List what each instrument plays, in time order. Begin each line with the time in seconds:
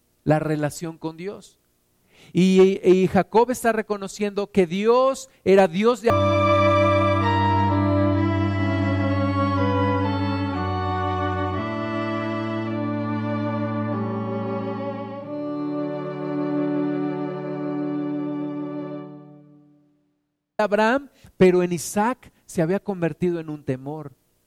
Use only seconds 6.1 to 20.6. Already playing: cello G2, viola E4, violin D5 D6
7.22 violin A#4 A#5
7.71 violin D4 D5, viola E4
8.16 violin E4 E5
8.65 viola C#4
9.09 violin C#5 C#6
9.57 violin B4 B5
10.04 violin A4 A5
10.54 cello F#2, viola D4, violin F#4 F#5
11.57 cello A2, viola D4, violin E4 E5
12.67 viola D4, violin D5
12.72 violin D4
13.93 viola G3, violin C#4 C#5
15.25 cello D3, viola F#3, violin D4 D5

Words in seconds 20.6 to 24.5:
Abraham, pero en Isaac se había convertido en un temor.